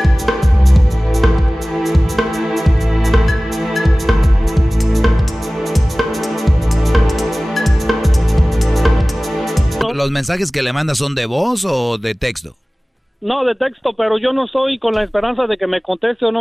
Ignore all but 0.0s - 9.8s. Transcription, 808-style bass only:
0, 0, Header, 1, 2, 480
1, 0, Start_track
1, 0, Tempo, 476190
1, 768, Time_signature, 4, 2, 24, 8
1, 9898, End_track
2, 0, Start_track
2, 0, Title_t, "808-style bass"
2, 0, Program_c, 0, 38
2, 525, Note_on_c, 0, 36, 96
2, 752, Note_off_c, 0, 36, 0
2, 768, Note_on_c, 0, 33, 97
2, 1236, Note_off_c, 0, 33, 0
2, 1246, Note_on_c, 0, 33, 86
2, 1383, Note_off_c, 0, 33, 0
2, 1963, Note_on_c, 0, 33, 80
2, 2101, Note_off_c, 0, 33, 0
2, 2684, Note_on_c, 0, 33, 95
2, 3154, Note_off_c, 0, 33, 0
2, 3165, Note_on_c, 0, 33, 84
2, 3302, Note_off_c, 0, 33, 0
2, 4121, Note_on_c, 0, 31, 96
2, 4260, Note_off_c, 0, 31, 0
2, 4361, Note_on_c, 0, 28, 97
2, 4500, Note_off_c, 0, 28, 0
2, 4604, Note_on_c, 0, 33, 95
2, 5074, Note_off_c, 0, 33, 0
2, 5089, Note_on_c, 0, 33, 85
2, 5224, Note_off_c, 0, 33, 0
2, 5805, Note_on_c, 0, 33, 77
2, 5942, Note_off_c, 0, 33, 0
2, 6524, Note_on_c, 0, 33, 97
2, 6994, Note_off_c, 0, 33, 0
2, 7007, Note_on_c, 0, 33, 86
2, 7143, Note_off_c, 0, 33, 0
2, 8205, Note_on_c, 0, 33, 92
2, 8432, Note_off_c, 0, 33, 0
2, 8446, Note_on_c, 0, 33, 92
2, 8915, Note_off_c, 0, 33, 0
2, 8928, Note_on_c, 0, 33, 87
2, 9064, Note_off_c, 0, 33, 0
2, 9648, Note_on_c, 0, 33, 77
2, 9784, Note_off_c, 0, 33, 0
2, 9898, End_track
0, 0, End_of_file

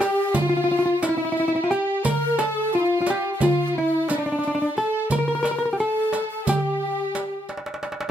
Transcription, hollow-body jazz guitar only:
0, 0, Header, 1, 2, 480
1, 0, Start_track
1, 0, Tempo, 680272
1, 1445, Time_signature, 9, 3, 24, 8
1, 5716, End_track
2, 0, Start_track
2, 0, Title_t, "Hollow-body jazz guitar"
2, 0, Program_c, 0, 26
2, 3, Note_on_c, 0, 67, 98
2, 242, Note_on_c, 0, 65, 82
2, 251, Note_off_c, 0, 67, 0
2, 286, Note_off_c, 0, 65, 0
2, 294, Note_on_c, 0, 65, 62
2, 340, Note_off_c, 0, 65, 0
2, 349, Note_on_c, 0, 65, 76
2, 393, Note_off_c, 0, 65, 0
2, 401, Note_on_c, 0, 65, 68
2, 443, Note_off_c, 0, 65, 0
2, 452, Note_on_c, 0, 65, 73
2, 497, Note_off_c, 0, 65, 0
2, 506, Note_on_c, 0, 65, 67
2, 548, Note_off_c, 0, 65, 0
2, 556, Note_on_c, 0, 65, 75
2, 596, Note_off_c, 0, 65, 0
2, 604, Note_on_c, 0, 65, 73
2, 664, Note_off_c, 0, 65, 0
2, 726, Note_on_c, 0, 64, 95
2, 760, Note_off_c, 0, 64, 0
2, 768, Note_on_c, 0, 64, 68
2, 823, Note_off_c, 0, 64, 0
2, 831, Note_on_c, 0, 64, 75
2, 872, Note_off_c, 0, 64, 0
2, 881, Note_on_c, 0, 64, 62
2, 924, Note_off_c, 0, 64, 0
2, 933, Note_on_c, 0, 64, 75
2, 978, Note_off_c, 0, 64, 0
2, 986, Note_on_c, 0, 64, 65
2, 1036, Note_off_c, 0, 64, 0
2, 1044, Note_on_c, 0, 64, 81
2, 1091, Note_off_c, 0, 64, 0
2, 1099, Note_on_c, 0, 64, 63
2, 1151, Note_off_c, 0, 64, 0
2, 1155, Note_on_c, 0, 65, 70
2, 1205, Note_off_c, 0, 65, 0
2, 1205, Note_on_c, 0, 67, 97
2, 1447, Note_off_c, 0, 67, 0
2, 1450, Note_on_c, 0, 70, 104
2, 1681, Note_off_c, 0, 70, 0
2, 1684, Note_on_c, 0, 69, 98
2, 1932, Note_off_c, 0, 69, 0
2, 1940, Note_on_c, 0, 65, 85
2, 2119, Note_off_c, 0, 65, 0
2, 2128, Note_on_c, 0, 65, 68
2, 2171, Note_off_c, 0, 65, 0
2, 2189, Note_on_c, 0, 67, 101
2, 2419, Note_on_c, 0, 65, 88
2, 2424, Note_off_c, 0, 67, 0
2, 2659, Note_off_c, 0, 65, 0
2, 2668, Note_on_c, 0, 64, 86
2, 2897, Note_off_c, 0, 64, 0
2, 2900, Note_on_c, 0, 62, 81
2, 2942, Note_off_c, 0, 62, 0
2, 2951, Note_on_c, 0, 62, 65
2, 2994, Note_off_c, 0, 62, 0
2, 3006, Note_on_c, 0, 62, 75
2, 3041, Note_off_c, 0, 62, 0
2, 3050, Note_on_c, 0, 62, 61
2, 3087, Note_off_c, 0, 62, 0
2, 3096, Note_on_c, 0, 62, 66
2, 3145, Note_off_c, 0, 62, 0
2, 3157, Note_on_c, 0, 62, 68
2, 3200, Note_off_c, 0, 62, 0
2, 3209, Note_on_c, 0, 62, 71
2, 3251, Note_off_c, 0, 62, 0
2, 3259, Note_on_c, 0, 62, 60
2, 3306, Note_off_c, 0, 62, 0
2, 3372, Note_on_c, 0, 69, 92
2, 3592, Note_off_c, 0, 69, 0
2, 3614, Note_on_c, 0, 70, 97
2, 3650, Note_off_c, 0, 70, 0
2, 3659, Note_on_c, 0, 70, 68
2, 3713, Note_off_c, 0, 70, 0
2, 3725, Note_on_c, 0, 70, 76
2, 3767, Note_off_c, 0, 70, 0
2, 3775, Note_on_c, 0, 70, 70
2, 3821, Note_off_c, 0, 70, 0
2, 3830, Note_on_c, 0, 70, 83
2, 3877, Note_off_c, 0, 70, 0
2, 3890, Note_on_c, 0, 70, 73
2, 3933, Note_off_c, 0, 70, 0
2, 3941, Note_on_c, 0, 70, 81
2, 3982, Note_off_c, 0, 70, 0
2, 3990, Note_on_c, 0, 70, 75
2, 4037, Note_off_c, 0, 70, 0
2, 4043, Note_on_c, 0, 67, 66
2, 4088, Note_off_c, 0, 67, 0
2, 4094, Note_on_c, 0, 69, 82
2, 4579, Note_off_c, 0, 69, 0
2, 4582, Note_on_c, 0, 67, 75
2, 5265, Note_off_c, 0, 67, 0
2, 5716, End_track
0, 0, End_of_file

